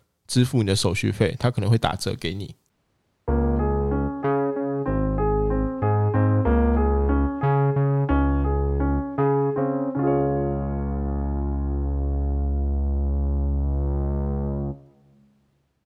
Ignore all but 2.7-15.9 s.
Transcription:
3.28 4.07 C#2 medium
3.28 3.55 A#3 medium
3.59 3.87 G#4 medium
3.91 4.19 C#4 medium
4.23 4.50 C#3 medium
4.23 4.78 G#4 medium
4.56 4.82 C#3 medium
4.86 5.65 G#1 medium
4.86 5.14 C4 medium
5.18 5.46 G#4 medium
5.50 5.78 C4 medium
5.82 6.08 G#2 medium
5.82 6.09 G#4 medium
6.14 6.40 G#2 medium
6.14 6.41 C4 medium
6.45 7.25 C#2 loud
6.45 6.73 A#3 medium
6.76 7.05 G#4 medium
7.09 7.37 C#4 medium
7.41 7.70 C#3 medium
7.41 7.99 G#4 medium
7.76 8.04 C#3 medium
8.09 8.99 C#2 medium
8.09 8.39 C#4 medium
8.44 8.76 G#4 medium
8.80 9.13 C#4 medium
9.18 9.50 C#3 medium
9.18 9.51 G#4 medium
9.56 9.89 C#3 medium
9.56 9.90 C4 medium
9.95 14.71 C#2 medium
9.95 14.69 C#4 soft
9.99 14.74 F4 soft
9.99 14.78 G#4 soft
10.07 14.82 C#5 soft

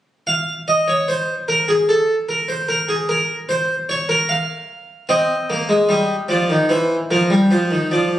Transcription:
0.27 0.52 F5 medium
0.68 0.87 D#5 medium
0.88 1.07 C#5 medium
1.08 1.33 C5 medium
1.48 1.68 A#4 medium
1.68 1.88 G#4 medium
1.89 2.14 A4 medium
2.29 2.48 A#4 medium
2.48 2.68 C5 medium
2.68 2.88 A#4 medium
2.88 3.08 G#4 medium
3.09 3.34 A#4 medium
3.49 3.74 C5 medium
3.89 4.09 C#5 medium
4.09 4.29 A#4 medium
4.29 5.07 F5 medium
5.09 5.34 C4 medium
5.09 5.86 D#5 medium
5.50 5.69 A#3 medium
5.69 5.88 G#3 medium
5.89 6.14 G3 medium
5.89 6.14 D#5 medium
6.29 6.48 F3 medium
6.29 6.54 D5 medium
6.50 6.69 D#3 medium
6.69 6.94 E3 medium
6.69 6.95 C5 medium
7.11 7.30 F3 medium
7.11 7.35 A#4 medium
7.30 7.50 G3 medium
7.51 7.70 F3 medium
7.51 7.75 C5 medium
7.71 7.90 D#3 medium
7.91 8.16 F3 medium
7.91 8.16 D5 medium

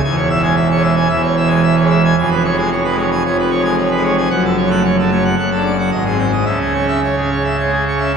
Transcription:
0.04 1.07 E1 loud
0.04 1.07 E2 loud
0.04 0.16 G#5 loud
0.16 0.28 C#5 medium
0.30 0.42 E5 medium
0.39 0.55 G#3 medium
0.43 0.55 G#5 medium
0.56 0.68 E5 loud
0.71 0.91 G#3 medium
0.71 0.82 C#5 medium
0.83 0.95 E5 medium
0.96 1.08 G#5 medium
1.09 2.13 E1 medium
1.09 2.13 E2 loud
1.09 1.21 E5 loud
1.22 1.35 C#5 medium
1.37 1.49 E5 medium
1.44 1.61 G#3 medium
1.49 1.61 G#5 loud
1.63 1.75 E5 loud
1.76 1.88 C#5 medium
1.81 1.97 G#3 medium
1.90 2.02 E5 loud
2.04 2.15 G#5 medium
2.18 3.23 F1 loud
2.18 3.23 F2 loud
2.18 2.30 G#5 loud
2.31 2.42 B4 medium
2.44 2.56 C#5 loud
2.53 2.69 G#3 medium
2.58 2.69 G#5 loud
2.72 2.83 C#5 loud
2.84 2.96 B4 medium
2.89 3.05 G#3 medium
2.98 3.09 C#5 medium
3.11 3.23 G#5 medium
3.25 4.28 F1 medium
3.25 4.28 F2 loud
3.25 3.36 C#5 medium
3.39 3.50 B4 medium
3.50 3.62 C#5 medium
3.59 3.75 G#3 medium
3.64 3.76 G#5 medium
3.78 3.89 C#5 medium
3.91 4.02 B4 medium
3.96 4.11 G#3 medium
4.04 4.16 C#5 medium
4.17 4.29 G#5 medium
4.30 5.34 F#1 loud
4.30 5.34 F#2 loud
4.30 4.42 F#5 loud
4.45 4.56 A4 medium
4.57 4.69 C#5 medium
4.67 4.82 A3 medium
4.67 4.82 F#5 medium
4.84 4.96 C#5 medium
4.99 5.18 A3 medium
4.99 5.10 A4 medium
5.11 5.23 C#5 medium
5.24 5.35 F#5 medium
5.37 5.90 F#1 medium
5.37 5.90 F#2 medium
5.37 5.49 F#5 loud
5.51 5.63 A4 medium
5.55 5.72 D4 medium
5.65 5.77 D5 medium
5.78 5.90 F#5 medium
5.91 6.45 G#1 medium
5.91 6.45 G#2 medium
5.91 6.04 D#5 loud
6.05 6.25 C4 medium
6.05 6.18 G#4 medium
6.18 6.31 C5 medium
6.32 6.44 D#5 medium
6.46 8.17 C#2 medium
6.46 8.17 C#3 medium
6.46 6.59 E5 medium
6.61 6.73 G#4 medium
6.73 6.86 C#5 medium
6.83 7.00 C#4 medium
6.88 7.01 E5 medium
7.03 7.15 C#5 medium
7.17 7.29 G#4 medium
7.21 7.38 C#4 medium
7.31 7.43 C#5 medium
7.44 7.56 E5 medium
7.59 7.75 G#3 medium
7.59 7.71 C#5 medium
7.72 7.84 G#4 medium
7.87 7.99 C#5 medium
7.96 8.12 C#4 medium
8.00 8.12 E5 medium
8.13 8.17 C#5 medium

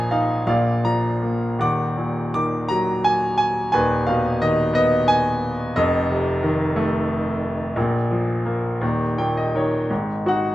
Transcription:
0.00 0.44 A#1 medium
0.00 0.45 A#2 medium
0.00 0.46 F3 medium
0.00 0.44 D#5 medium
0.00 0.50 G#5 medium
0.00 0.50 A#5 medium
0.11 0.47 D#4 medium
0.11 0.45 F5 medium
0.47 1.55 A#1 medium
0.47 1.56 A#2 medium
0.47 1.56 D5 medium
0.47 0.85 F5 medium
0.84 1.57 F3 soft
0.84 1.62 A#5 medium
1.23 1.59 A#3 soft
1.59 3.69 D#1 medium
1.59 3.69 D#2 medium
1.59 2.67 F#5 medium
1.59 2.33 D6 medium
1.97 3.36 A#2 soft
2.34 3.70 D#3 medium
2.34 2.67 D6 medium
2.68 3.71 F#3 medium
2.68 3.02 A#5 medium
3.04 3.36 G#5 medium
3.38 3.70 G#5 medium
3.72 5.72 D#1 medium
3.72 5.72 D#2 medium
3.72 4.71 B4 medium
3.72 4.08 G#5 medium
4.07 5.39 B2 medium
4.07 4.42 F5 medium
4.41 5.72 D#3 medium
4.41 4.73 D#5 medium
4.73 5.72 B3 medium
4.73 5.10 D#5 medium
5.08 5.78 G#5 medium
5.76 7.73 F1 medium
5.76 7.73 F2 medium
5.76 9.16 A4 medium
5.76 9.15 D#5 medium
6.09 7.39 C3 medium
6.43 7.73 D#3 medium
6.76 7.74 A3 medium
7.76 8.79 A#1 medium
7.76 8.79 A#2 medium
8.11 8.81 F3 medium
8.45 8.81 A#3 medium
8.81 9.86 D#1 medium
8.81 9.86 D#2 medium
9.18 9.88 A#2 soft
9.18 9.36 G5 medium
9.37 9.54 D#5 medium
9.55 9.89 D#3 soft
9.55 9.88 C#5 medium
9.90 10.55 G#1 soft
9.90 10.55 G#2 medium
10.26 10.55 D#4 soft
10.26 10.55 F#4 medium
10.26 10.55 F#5 medium

